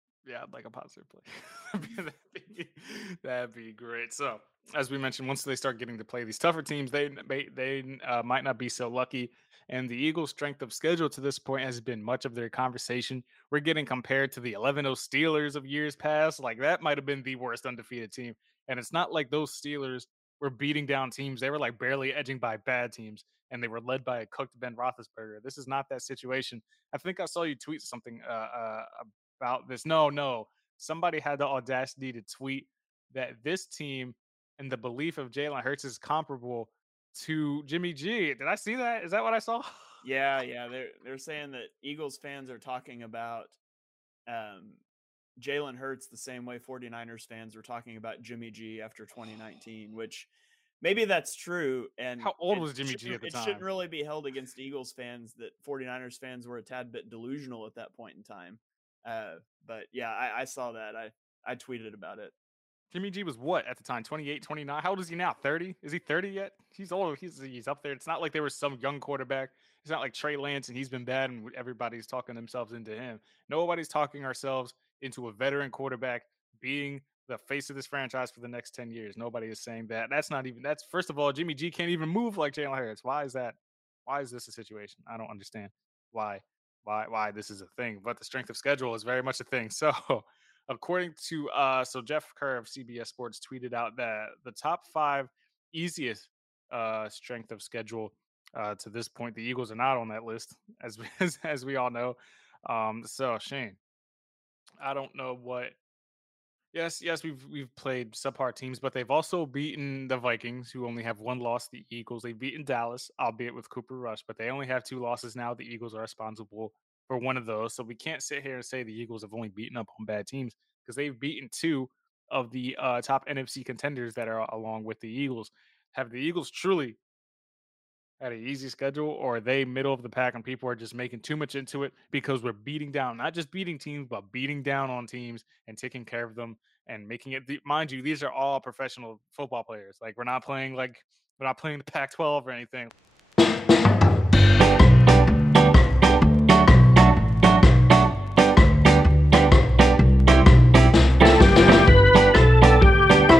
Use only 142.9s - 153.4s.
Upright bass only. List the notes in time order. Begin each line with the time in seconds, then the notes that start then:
144.33 G1
144.80 B1
145.27 D2
145.74 C2
146.22 D2
146.68 B1
147.16 A1
147.63 B1
148.11 G1
148.58 D2
149.04 D2
149.52 B1
149.99 C2
150.46 B1
150.94 C2
151.41 F#1
151.88 G1
152.35 B1
152.82 D2
153.29 C2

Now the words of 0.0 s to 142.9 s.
Yeah, like a positive play. that'd, be, that'd be great. So, as we mentioned, once they start getting to play these tougher teams, they they, they uh, might not be so lucky. And the Eagles' strength of schedule to this point has been much of their conversation. We're getting compared to the 11 0 Steelers of years past. Like that might have been the worst undefeated team. And it's not like those Steelers were beating down teams. They were like barely edging by bad teams, and they were led by a cooked Ben Roethlisberger. This is not that situation. I think I saw you tweet something uh, uh, about this. No, no. Somebody had the audacity to tweet that this team and the belief of Jalen Hurts is comparable to Jimmy G. Did I see that? Is that what I saw? Yeah, yeah. They're they're saying that Eagles fans are talking about um, Jalen Hurts the same way 49ers fans were talking about Jimmy G after 2019, which maybe that's true. And how old was Jimmy G at the it time? It shouldn't really be held against Eagles fans that 49ers fans were a tad bit delusional at that point in time. Uh, but yeah, I, I saw that. I I tweeted about it. Jimmy G was what at the time? 28, 29. How old is he now? 30? Is he 30 yet? He's old. He's he's up there. It's not like there was some young quarterback. It's not like Trey Lance and he's been bad and everybody's talking themselves into him. Nobody's talking ourselves into a veteran quarterback being the face of this franchise for the next 10 years. Nobody is saying that. That's not even that's first of all, Jimmy G can't even move like Jalen Hurts. Why is that? Why is this a situation? I don't understand why why why this is a thing. But the strength of schedule is very much a thing. So according to uh so Jeff Kerr of CBS Sports tweeted out that the top five easiest uh strength of schedule uh to this point. The Eagles are not on that list, as as, as we all know. Um so Shane, I don't know what Yes, yes, we've we've played subpar teams, but they've also beaten the Vikings, who only have one loss. The Eagles, they've beaten Dallas, albeit with Cooper Rush, but they only have two losses now. The Eagles are responsible for one of those, so we can't sit here and say the Eagles have only beaten up on bad teams because they've beaten two of the uh, top NFC contenders that are along with the Eagles. Have the Eagles truly had an easy schedule, or are they middle of the pack and people are just making too much into it because we're beating down, not just beating teams, but beating down on teams and taking care of them and making it. Mind you, these are all professional football players. Like we're not playing like we're not playing the Pac-12 or anything.